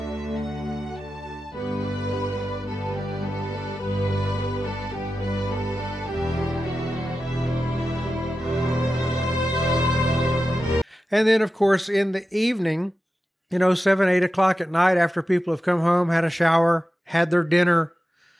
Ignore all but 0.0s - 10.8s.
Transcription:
Already playing: D2 D3 A3 D4 F#4 E5
0.36 F#5
0.96 A5
1.53 G1 G2 B3 G4 B4
1.82 G3 B4 D5
2.11 B3 G4 B4
2.38 G3 B4 D5
2.67 G1 G2 B3 G4 A4 B4
2.95 G3 G4 B4 D5
3.23 B3 G4 A4 B4
3.52 G3 B4 D5
3.80 G1 G2 B3 G4 B4
4.09 G3 B4 D5
4.36 B3 G4 B4
4.65 G3 A4 B4 D5
4.92 G1 G2 B3 G4 B4
5.20 G3 B4 D5
5.49 B3 G4 A4 B4
5.78 G3 B4 D5
6.06 E1 E2 E3 G4 E5
6.35 G3 E4 C5
6.63 E3 F#4 G4 E5
6.92 G3 E4 C5
7.18 E1 E2 E3 E4 G4 E5
7.48 G3 E4 C5
7.77 E3 G4 E5
8.08 G3 E4 C5
8.37 E1 E2 E3 G4 C5 E5
8.67 G3 E4 C5
8.95 E3 G4 E5
9.23 G3 E4 C5
9.50 E1 E2 E3 G4 E5
9.79 G3 E4 C5
10.06 E3 G4 E5
10.34 G3 E4 C5
10.60 D#2 G3 G4 A#4 D#5

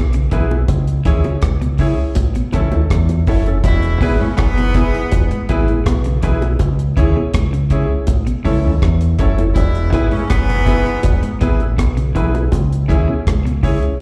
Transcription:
Already playing: B1
0.13 C#3, closed hi-hat
0.31 B1 E3 B3 E4 G#4 B4, kick, closed hi-hat, low bongo
0.51 B3 E4 G#4, high bongo
0.68 C#2, kick, closed hi-hat, high bongo
0.87 closed hi-hat
1.05 D#2 E3 C#4 E4 G#4 C#5, kick, closed hi-hat
1.24 C#3 C#4 E4 G#4, closed hi-hat, high bongo
1.42 C#2, kick, cross-stick, closed hi-hat
1.62 B2, closed hi-hat
1.78 C#3 C#4 E4 G#4 C#5, kick, open hi-hat
2.15 A1, kick, closed hi-hat, high bongo
2.35 B2, closed hi-hat
2.52 C#2 E3 C#4 E4 A4 C#5, kick, closed hi-hat, high bongo
2.72 D#2 C#4 E4 A4 C#5, closed hi-hat, high bongo
2.90 E2, kick, cross-stick, closed hi-hat
3.09 closed hi-hat, high bongo
3.27 F#1 C#4 E4 A4 C#5, kick, open hi-hat, low bongo
3.46 C#4 E4 A4, closed hi-hat, high bongo
3.64 E1 B2 G#3 E4, kick, closed hi-hat, high bongo
3.82 closed hi-hat
4.01 G#1 B2 B3 E4 G#4 B4, kick, open hi-hat
4.20 G#2 C#3 A3 B3 C#4 E4 G#4
4.37 F#1 G#2 E3 B3, kick, cross-stick, closed hi-hat
4.58 B2, closed hi-hat
4.74 B2 B3 E4 G#4 B4, kick, cross-stick, closed hi-hat
4.94 closed hi-hat
5.12 E1, kick, closed hi-hat, high bongo
5.31 G#2, closed hi-hat
5.49 G#1 B2 B3 E4 G#4 B4, kick, closed hi-hat
5.68 A1 B3 E4 G#4 B4, closed hi-hat
5.86 B1 B2, kick, cross-stick, closed hi-hat
6.04 C#3, closed hi-hat
6.22 B1 E3 B3 E4 G#4 B4, kick, closed hi-hat, low bongo
6.42 B3 E4 G#4, closed hi-hat, high bongo
6.59 C#2, kick, closed hi-hat, high bongo
6.79 closed hi-hat
6.96 D#2 C#3 C#4 E4 G#4 C#5, kick, closed hi-hat
7.16 B2 C#4 E4 G#4
7.34 C#2, kick, cross-stick, closed hi-hat
7.53 C#3, closed hi-hat
7.70 C#3 C#4 E4 G#4 C#5, kick, closed hi-hat
8.07 A1, kick, closed hi-hat, high bongo
8.27 B2, closed hi-hat
8.44 C#2 C#3 C#4 E4 A4 C#5, kick, open hi-hat
8.64 D#2 C#4 E4 A4 C#5
8.82 E2, kick, cross-stick, closed hi-hat
9.01 closed hi-hat
9.19 F#1 C#4 E4 A4 C#5, kick, closed hi-hat, low bongo
9.38 C#4 E4 A4, closed hi-hat, high bongo
9.55 E1 B2 G#3 E4, kick, closed hi-hat, high bongo
9.75 closed hi-hat
9.92 G#1 B2 B3 E4 G#4 B4, kick, closed hi-hat
10.11 G#2 C#3 A3 B3 C#4 E4 G#4, closed hi-hat
10.30 F#1 G#2 E3 B3, kick, cross-stick, closed hi-hat
10.49 B2, closed hi-hat
10.66 B2 B3 E4 G#4 B4, kick, cross-stick, closed hi-hat
10.86 closed hi-hat
11.03 E1, kick, closed hi-hat, high bongo
11.23 G#2, closed hi-hat
11.41 G#1 B2 B3 E4 G#4 B4, kick, closed hi-hat
11.60 A1 B3 E4 G#4 B4, closed hi-hat
11.78 B1 B2, kick, cross-stick, closed hi-hat
11.97 C#3, closed hi-hat
12.15 B1 E3 B3 E4 G#4 B4, kick, closed hi-hat, low bongo
12.35 B3 E4 G#4, closed hi-hat, high bongo
12.52 C#2, kick, closed hi-hat, high bongo
12.72 closed hi-hat
12.88 D#2 C#3 C#4 E4 G#4 C#5, kick, closed hi-hat
13.08 B2 C#4 E4 G#4
13.27 C#2, kick, cross-stick, closed hi-hat
13.45 B2, closed hi-hat
13.63 C#3 C#4 E4 G#4 C#5, kick, open hi-hat
13.83 closed hi-hat

